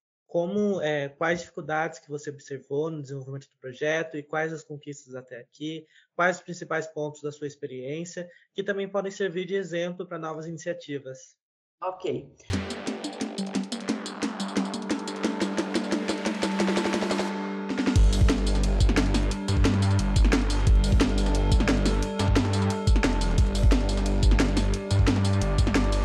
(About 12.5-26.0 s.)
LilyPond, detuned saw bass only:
\new Staff \with { instrumentName = "Detuned saw bass" } { \clef bass \time 4/4 \key c \dorian \tempo 4 = 177 g,,8 g,,2~ g,,8 r8 g,,8~ | g,,4 g,,4. r4 g,,8 | g,,8 g,,2~ g,,8 r8 g,,8~ | g,,4 r2. |
g,,2~ g,,8 g,,4. | r8 g,4. g,,2 | g,,2~ g,,8 g,,4. | r8 g,4. r4 f,,4 |
g,,2~ g,,8 g,,4. | r8 g,4. g,,2 | }